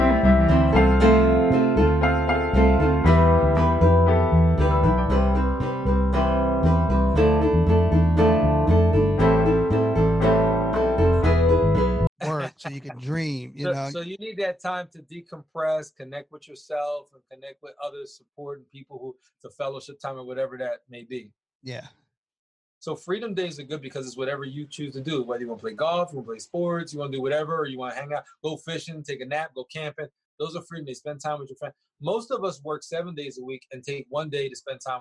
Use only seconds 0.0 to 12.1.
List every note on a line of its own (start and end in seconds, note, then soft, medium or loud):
0.00 0.15 B1 medium
0.00 0.47 G3 soft
0.00 0.13 C4 medium
0.00 0.23 C4 medium
0.00 0.49 C4 soft
0.00 0.24 E4 medium
0.00 0.49 E4 medium
0.00 0.25 G4 medium
0.00 0.51 C5 medium
0.00 0.25 E5 medium
0.12 0.24 A3 medium
0.23 0.45 C2 medium
0.23 0.36 G3 medium
0.23 0.73 C4 medium
0.23 0.73 E4 medium
0.23 0.73 G4 medium
0.23 0.74 E5 medium
0.38 0.74 E3 medium
0.48 0.70 D2 medium
0.48 0.75 G3 medium
0.48 0.74 C4 medium
0.48 0.74 E4 medium
0.48 0.72 C5 medium
0.73 1.37 C2 loud
0.73 0.99 A3 soft
0.73 1.57 C4 medium
0.73 1.00 C4 soft
0.73 1.00 F4 medium
0.73 1.57 F4 medium
0.73 0.99 A4 medium
0.73 1.57 A4 medium
0.73 1.57 F5 medium
1.00 1.51 C3 medium
1.00 1.52 F3 medium
1.00 1.51 A3 medium
1.00 1.52 C4 medium
1.00 1.52 F4 medium
1.00 1.52 A4 medium
1.50 1.78 C3 loud
1.50 1.77 A3 medium
1.50 1.78 C4 medium
1.50 1.77 F4 medium
1.55 1.76 A4 medium
1.76 2.49 D2 medium
1.76 2.54 C4 medium
1.76 2.54 F4 medium
1.76 2.54 A4 medium
1.80 2.53 A3 medium
2.01 2.18 C4 medium
2.01 2.19 F4 medium
2.01 2.19 A4 medium
2.01 2.19 F5 medium
2.27 2.76 C4 medium
2.27 2.77 F4 medium
2.27 2.35 G#4 medium
2.27 2.77 F5 medium
2.34 2.80 A4 medium
2.53 2.74 C2 medium
2.53 2.79 A3 medium
2.53 2.80 C4 medium
2.53 2.80 F4 medium
2.53 2.79 A4 medium
2.79 3.00 D2 medium
2.79 3.06 C4 soft
2.79 3.06 F4 medium
2.79 3.05 A4 medium
2.83 3.06 A3 soft
3.04 3.36 E2 loud
3.04 5.10 E3 medium
3.04 3.55 G3 medium
3.04 3.69 B3 medium
3.04 3.70 E4 medium
3.04 3.56 E4 medium
3.04 3.70 G4 medium
3.04 3.57 G4 medium
3.04 3.58 B4 medium
3.04 3.70 E5 medium
3.43 3.56 D2 medium
3.55 3.77 E2 medium
3.55 3.81 G3 medium
3.55 3.82 E4 medium
3.55 3.82 G4 medium
3.55 3.80 B4 medium
3.81 4.23 F2 medium
3.81 4.59 E4 soft
3.81 4.60 G4 medium
3.81 4.61 B4 medium
4.06 4.23 B3 medium
4.06 4.23 E4 medium
4.06 4.24 G4 medium
4.06 4.24 A4 medium
4.32 4.53 E2 medium
4.58 4.85 D2 medium
4.58 4.83 G3 medium
4.58 4.84 E4 medium
4.58 4.84 G4 medium
4.58 4.82 B4 medium
4.71 4.83 B5 soft
4.71 4.83 E6 medium
4.83 5.04 B1 medium
4.83 5.10 E4 soft
4.83 5.10 G4 medium
4.83 5.09 B4 medium
4.83 4.96 E5 medium
4.83 4.96 B5 medium
4.98 5.22 D5 soft
4.98 5.21 G5 medium
5.09 5.51 C2 medium
5.09 5.35 C3 medium
5.09 5.35 E3 medium
5.09 5.35 G3 medium
5.09 5.36 C4 medium
5.09 5.35 G4 medium
5.09 5.34 B4 medium
5.35 5.59 G3 soft
5.35 5.60 C4 soft
5.35 5.61 G4 soft
5.35 5.60 B4 medium
5.60 5.81 C3 medium
5.60 5.86 G3 medium
5.60 5.86 C4 medium
5.60 5.87 G4 medium
5.60 5.85 B4 medium
5.85 6.59 C2 medium
5.85 6.13 C4 soft
5.85 6.13 G4 soft
5.85 6.12 B4 soft
5.89 6.12 G3 soft
6.13 6.63 C3 medium
6.13 7.16 E3 medium
6.13 6.62 G3 medium
6.13 6.63 C4 medium
6.13 6.64 G4 medium
6.13 6.64 B4 medium
6.63 6.84 E2 medium
6.63 6.89 G3 medium
6.63 6.89 C4 medium
6.63 6.90 G4 medium
6.63 6.89 B4 medium
6.89 7.10 C2 medium
6.89 7.16 G3 soft
6.89 7.16 C4 soft
6.89 7.15 G4 soft
6.89 7.15 B4 soft
7.14 7.46 D2 medium
7.14 7.40 D3 medium
7.14 7.41 F3 medium
7.14 7.41 A3 medium
7.14 7.41 D4 medium
7.14 7.41 E4 medium
7.14 7.40 A4 medium
7.42 7.65 A3 soft
7.42 7.67 D4 soft
7.42 7.67 E4 medium
7.42 7.66 A4 medium
7.53 7.63 E2 medium
7.66 7.87 F2 medium
7.66 7.92 A3 medium
7.66 7.92 D4 medium
7.66 7.92 E4 medium
7.66 7.91 A4 medium
7.92 8.33 E2 medium
7.92 8.17 A3 soft
7.92 8.17 D4 soft
7.92 8.18 E4 soft
7.92 8.17 A4 soft
8.17 8.68 D3 medium
8.17 8.68 F3 medium
8.17 8.67 A3 medium
8.17 8.67 D4 medium
8.17 8.69 E4 medium
8.17 8.70 A4 medium
8.43 8.64 D2 medium
8.67 8.89 F2 medium
8.67 8.93 A3 medium
8.67 8.94 D4 medium
8.67 8.93 E4 medium
8.67 8.92 A4 medium
8.93 9.14 G1 medium
8.93 9.20 A3 soft
8.93 9.20 D4 soft
8.93 9.19 E4 soft
8.93 9.19 A4 soft
9.18 9.61 A1 medium
9.18 9.45 A2 medium
9.18 9.45 E3 medium
9.18 9.45 G3 medium
9.18 9.84 C4 medium
9.18 9.45 C4 medium
9.18 9.45 E4 medium
9.18 9.84 G4 medium
9.18 9.85 A4 medium
9.18 9.44 A4 medium
9.18 9.85 E5 medium
9.46 9.69 G3 soft
9.46 9.70 C4 soft
9.46 9.71 E4 medium
9.46 9.71 A4 medium
9.70 9.91 A2 loud
9.70 9.96 G3 medium
9.70 9.96 C4 medium
9.70 9.96 E4 medium
9.70 9.94 A4 medium
9.95 10.73 A1 medium
9.95 10.22 G3 soft
9.95 10.22 C4 soft
9.95 10.22 E4 soft
9.95 10.21 A4 soft
10.20 10.73 A2 medium
10.20 11.23 E3 medium
10.20 10.72 G3 medium
10.20 10.86 C4 medium
10.20 10.73 C4 medium
10.20 10.74 E4 medium
10.20 10.86 G4 medium
10.20 10.87 A4 medium
10.20 10.74 A4 medium
10.20 10.87 C5 medium
10.73 10.94 B1 medium
10.73 10.99 G3 medium
10.73 10.99 C4 medium
10.73 10.98 E4 medium
10.73 10.97 A4 medium
10.98 11.19 F1 medium
10.98 11.24 G3 soft
10.98 11.24 C4 soft
10.98 11.23 E4 medium
10.98 11.24 A4 medium
11.22 11.55 E1 loud
11.22 11.50 E3 medium
11.22 11.89 B3 medium
11.22 11.50 B3 medium
11.22 11.89 E4 medium
11.22 11.50 E4 medium
11.22 11.89 G#4 medium
11.22 11.49 G#4 medium
11.22 11.48 B4 medium
11.22 11.90 E5 medium
11.49 11.75 E4 soft
11.49 11.76 G#4 soft
11.49 11.75 B4 medium
11.62 11.73 G#1 medium
11.75 11.96 B1 medium
11.75 12.07 B3 medium
11.75 12.07 E4 medium
11.75 12.07 G#4 medium
11.75 12.07 B4 medium
12.01 12.07 A1 medium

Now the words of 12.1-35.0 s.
work, so you can dream, you so, know. So you need that time to decompress, connect with yourself and connect with others, support and people who the fellowship time or whatever that may be. Yeah. So freedom days are good because it's whatever you choose to do. Whether you want to play golf, you want to play sports, you want to do whatever, or you want to hang out, go fishing, take a nap, go camping. Those are freedom days. Spend time with your family. Most of us work seven days a week and take one day to spend time